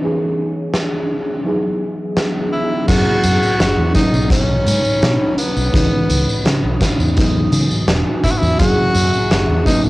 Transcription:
0.00 1.38 E3 medium
0.00 1.44 E3 medium
0.00 1.38 B3 medium
0.00 1.38 C#4 medium
0.00 1.42 D#4 medium
0.00 1.39 D#4 medium
0.00 1.44 G#4 medium
0.00 1.41 C#5 medium
0.04 1.39 G#4 medium
0.74 snare loud
1.44 2.87 E3 medium
1.44 2.81 F#3 medium
1.44 2.87 F#3 medium
1.44 2.81 B3 medium
1.44 2.87 B3 medium
1.44 2.81 D#4 medium
1.44 2.82 E4 medium
1.44 2.87 G#4 medium
1.44 2.82 G#4 medium
1.44 2.87 D#5 medium
2.17 snare loud
2.52 2.86 E4 medium
2.87 3.03 F#2 loud
2.87 3.88 F#3 medium
2.87 3.88 A#3 medium
2.87 3.88 C#4 medium
2.87 3.94 E4 medium
2.87 3.89 E4 medium
2.87 3.91 F#4 loud
2.87 3.94 G#4 medium
2.87 3.89 G#4 medium
2.87 3.94 F#5 medium
2.87 5.71 A#5 medium
2.87 kick loud
2.87 closed hi-hat medium
2.87 crash loud
2.87 tambourine soft
3.23 3.39 F#2 medium
3.23 closed hi-hat medium
3.23 tambourine medium
3.43 tambourine soft
3.60 3.74 F#1 loud
3.60 snare loud
3.60 closed hi-hat medium
3.60 tambourine soft
3.78 3.92 E2 medium
3.93 5.66 F#3 medium
3.93 5.66 A#3 medium
3.93 5.67 B3 medium
3.93 5.67 C#4 medium
3.93 5.72 D#4 medium
3.93 4.28 D#4 loud
3.93 5.67 D#4 loud
3.93 7.13 C#5 medium
3.93 7.13 B5 medium
3.93 kick loud
3.93 closed hi-hat medium
3.93 tambourine medium
4.14 4.61 B1 medium
4.14 tambourine soft
4.30 5.34 C#4 loud
4.30 kick loud
4.30 closed hi-hat loud
4.30 tambourine soft
4.67 4.81 G#2 loud
4.67 closed hi-hat medium
4.67 tambourine medium
4.85 muted fingered electric bass stroke soft
4.85 tambourine soft
5.02 5.17 B2 medium
5.02 snare loud
5.02 closed hi-hat medium
5.02 tambourine soft
5.38 6.77 B3 medium
5.38 closed hi-hat medium
5.38 tambourine medium
5.56 5.70 B1 loud
5.56 tambourine soft
5.72 5.89 C#2 loud
5.72 7.09 E3 medium
5.72 7.15 E3 medium
5.72 7.09 G#3 medium
5.72 7.10 B3 medium
5.72 7.10 C#4 medium
5.72 7.11 D#4 medium
5.72 8.57 D#6 medium
5.72 kick loud
5.72 closed hi-hat medium
5.72 tambourine soft
6.09 6.24 C#2 medium
6.09 closed hi-hat medium
6.09 tambourine medium
6.28 muted fingered electric bass stroke soft
6.28 tambourine soft
6.45 6.60 C#3 loud
6.45 snare loud
6.45 closed hi-hat medium
6.45 tambourine soft
6.63 6.78 B1 medium
6.81 kick loud
6.81 snare medium
6.81 closed hi-hat medium
6.81 tambourine medium
6.99 7.47 E2 medium
6.99 tambourine soft
7.15 8.52 E3 medium
7.15 8.52 F#3 medium
7.15 8.53 G#3 medium
7.15 8.53 B3 medium
7.15 8.53 D#4 medium
7.15 9.64 F#4 medium
7.15 9.64 G#5 medium
7.15 kick loud
7.15 closed hi-hat loud
7.15 tambourine soft
7.52 7.67 C#3 loud
7.52 closed hi-hat medium
7.52 tambourine medium
7.70 muted fingered electric bass stroke soft
7.70 tambourine soft
7.88 8.03 E1 loud
7.88 snare loud
7.88 closed hi-hat medium
7.88 tambourine soft
8.24 8.33 E4 loud
8.24 kick medium
8.24 closed hi-hat medium
8.24 tambourine medium
8.31 8.40 F#4 medium
8.38 8.56 E2 loud
8.38 8.59 E4 loud
8.43 tambourine soft
8.58 8.75 F#2 loud
8.58 9.59 F#3 medium
8.58 9.59 A#3 medium
8.58 9.60 C#4 medium
8.58 9.60 E4 medium
8.58 9.63 F#4 loud
8.58 9.60 G#4 medium
8.58 9.65 E5 medium
8.58 9.66 A#5 medium
8.58 kick loud
8.58 closed hi-hat loud
8.58 tambourine soft
8.95 9.10 F#2 medium
8.95 closed hi-hat medium
8.95 tambourine medium
9.14 tambourine soft
9.31 9.46 F#1 loud
9.31 snare loud
9.31 closed hi-hat medium
9.31 tambourine soft
9.49 9.63 E2 medium
9.65 9.89 F#3 medium
9.65 9.89 A#3 medium
9.65 9.89 B3 medium
9.65 9.89 C#4 medium
9.65 9.82 D#4 loud
9.65 9.89 D#4 medium
9.65 9.89 D#4 loud
9.65 9.89 C#5 medium
9.65 9.89 A#5 medium
9.65 9.89 B5 medium
9.65 kick loud
9.65 closed hi-hat medium
9.65 tambourine medium
9.84 9.89 B1 medium
9.84 tambourine soft

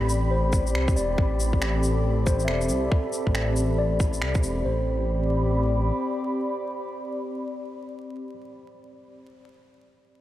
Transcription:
0.00 0.75 A1 medium
0.00 4.65 C4 medium
0.00 4.65 G4 medium
0.00 4.66 D5 medium
0.00 1.58 B5 medium
0.00 4.66 B5 medium
0.09 shaker medium
0.31 1.56 C5 medium
0.53 kick loud
0.53 shaker medium
0.67 shaker soft
0.73 0.97 C2 medium
0.73 finger snap loud
0.88 kick loud
0.88 shaker soft
0.96 1.16 E1 medium
0.96 2.21 D5 medium
0.96 shaker medium
1.18 2.47 A1 loud
1.18 kick loud
1.40 shaker medium
1.46 4.65 A4 medium
1.53 kick medium
1.62 finger snap loud
1.83 shaker medium
2.26 3.52 C5 medium
2.26 kick loud
2.26 shaker soft
2.40 shaker soft
2.45 2.71 E1 medium
2.45 3.67 E5 soft
2.45 finger snap loud
2.61 shaker soft
2.69 2.90 C2 medium
2.69 shaker medium
2.92 kick loud
3.13 shaker soft
3.27 4.23 A1 medium
3.27 kick medium
3.35 finger snap loud
3.56 shaker medium
3.78 4.83 D5 medium
4.00 kick loud
4.00 shaker medium
4.13 shaker soft
4.21 4.45 C2 medium
4.21 finger snap loud
4.35 kick loud
4.35 shaker soft
4.43 4.64 E1 medium
4.43 shaker soft
4.65 5.92 A1 medium
4.65 8.34 C4 medium
4.65 8.33 C5 medium
4.75 8.43 G4 medium
4.81 8.48 B5 medium
4.87 8.54 D5 medium

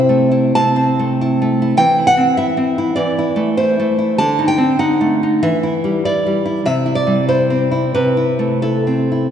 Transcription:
0.00 0.52 C3 medium
0.00 0.68 C4 medium
0.00 0.30 E4 medium
0.00 0.53 E5 medium
0.09 0.98 A3 medium
0.31 1.20 E4 medium
0.55 1.76 C3 medium
0.55 1.75 A5 loud
0.76 1.69 C4 medium
0.99 1.41 A3 medium
1.21 1.61 E4 medium
1.42 1.80 A3 medium
1.62 1.81 E4 medium
1.77 2.94 E3 medium
1.77 2.07 G5 loud
1.98 2.37 E4 medium
2.07 2.36 F#5 loud
2.17 2.56 C4 medium
2.37 2.77 E4 medium
2.37 2.95 E5 loud
2.57 2.98 C4 medium
2.78 2.98 E4 medium
2.96 4.15 E3 medium
2.96 3.55 D5 loud
3.19 3.56 E4 medium
3.36 3.78 A3 medium
3.57 3.97 E4 medium
3.57 4.17 C5 loud
3.80 4.20 A3 medium
3.99 4.18 E4 medium
4.18 5.39 D3 medium
4.18 4.47 A5 loud
4.39 4.58 D#4 medium
4.48 4.79 G5 loud
4.58 4.79 C4 medium
4.79 5.22 D#4 medium
4.79 5.40 F#5 loud
5.01 5.42 A3 medium
5.23 5.44 D#4 medium
5.43 6.64 E3 medium
5.43 6.03 E5 loud
5.63 6.04 E4 medium
5.84 6.25 G3 medium
6.05 6.44 E4 medium
6.05 6.65 D5 loud
6.27 6.68 G3 medium
6.46 6.66 E4 medium
6.66 7.91 C3 medium
6.66 6.95 E5 loud
6.86 7.27 E4 medium
6.95 7.27 D5 medium
7.07 7.95 G3 medium
7.29 7.70 E4 medium
7.29 7.92 C5 medium
7.50 7.95 C4 medium
7.71 7.95 E4 medium
7.95 9.31 C3 medium
7.95 8.61 B4 loud
8.17 8.62 E4 medium
8.39 9.31 A3 medium
8.62 9.10 E4 medium
8.62 9.31 A4 medium
8.87 9.31 C4 soft
9.12 9.31 E4 soft

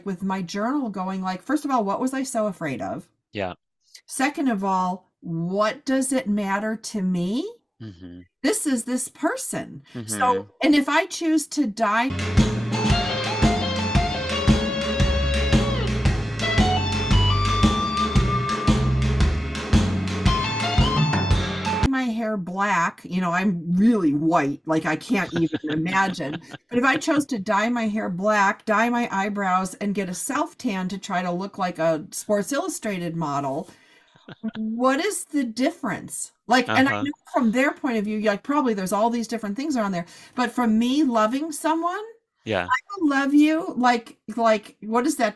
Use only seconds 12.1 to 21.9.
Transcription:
12.10 12.35 F#2 medium
12.19 snare soft
12.19 ride medium
12.37 12.88 A#2 loud
12.37 kick medium
12.37 snare loud
12.37 ride medium
12.71 12.90 A5 loud
12.71 snare medium
12.84 snare medium
12.90 13.40 A2 medium
12.90 13.08 F5 loud
12.90 kick medium
12.90 snare soft
12.90 crash medium
12.90 ride medium
13.10 13.25 C5 loud
13.24 13.42 A5 loud
13.24 snare soft
13.24 ride medium
13.42 13.93 F#2 medium
13.42 13.60 F5 medium
13.42 kick medium
13.42 snare loud
13.42 ride medium
13.62 13.78 C5 loud
13.76 13.95 A5 loud
13.76 snare soft
13.76 ride medium
13.95 14.46 E2 medium
13.95 14.12 F5 loud
13.95 kick medium
13.95 snare soft
13.95 ride medium
14.14 14.30 C5 medium
14.29 15.85 C#5 loud
14.29 snare soft
14.29 ride medium
14.47 14.98 D2 loud
14.47 kick medium
14.47 snare loud
14.47 ride medium
14.81 snare soft
14.81 ride medium
14.99 15.50 C#2 medium
14.99 kick medium
14.99 snare soft
14.99 ride medium
15.34 snare soft
15.34 ride medium
15.52 16.03 B1 medium
15.52 kick medium
15.52 snare loud
15.52 ride medium
15.87 snare soft
15.87 ride medium
16.05 16.56 A1 medium
16.05 kick medium
16.05 snare soft
16.05 ride medium
16.39 16.58 E5 loud
16.39 snare soft
16.39 ride medium
16.58 17.08 F#1 loud
16.58 16.77 F#5 medium
16.58 kick medium
16.58 snare loud
16.58 ride medium
16.77 17.10 A5 loud
16.92 snare soft
16.92 ride medium
17.10 17.61 G1 medium
17.10 17.30 B5 medium
17.10 kick medium
17.10 snare soft
17.10 ride medium
17.30 17.46 D6 loud
17.45 snare soft
17.45 ride medium
17.49 19.00 D6 loud
17.63 18.13 D2 medium
17.63 kick medium
17.63 snare loud
17.63 ride medium
17.97 snare soft
17.97 ride medium
18.15 18.46 B1 medium
18.15 kick loud
18.15 snare soft
18.15 ride medium
18.48 muted upright bass stroke soft
18.48 snare soft
18.48 ride medium
18.67 19.18 C2 loud
18.67 kick medium
18.67 snare loud
18.67 ride medium
19.02 snare soft
19.02 ride medium
19.20 19.71 D2 medium
19.20 kick medium
19.20 snare soft
19.20 ride medium
19.55 snare soft
19.55 ride medium
19.73 20.23 F#2 medium
19.73 kick medium
19.73 snare loud
19.73 ride medium
20.07 snare soft
20.07 ride medium
20.25 20.76 A2 medium
20.25 20.43 C6 loud
20.25 kick medium
20.25 snare soft
20.25 ride medium
20.44 20.60 A5 loud
20.60 20.79 F5 medium
20.60 snare soft
20.60 ride medium
20.78 21.28 C#3 loud
20.78 20.96 C6 loud
20.78 kick medium
20.78 snare medium
20.96 21.30 A5 loud
20.96 mid tom medium
21.13 floor tom loud
21.30 21.81 F#2 medium
21.30 kick medium
21.30 snare soft
21.30 crash loud
21.65 21.82 A5 medium
21.65 snare soft
21.65 ride medium
21.83 21.86 E2 medium

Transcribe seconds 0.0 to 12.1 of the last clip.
with my journal going like, first of all, what was I so afraid of? Yeah. Second of all, what does it matter to me? Mhm. This is this person. Mhm. So, and if I choose to dye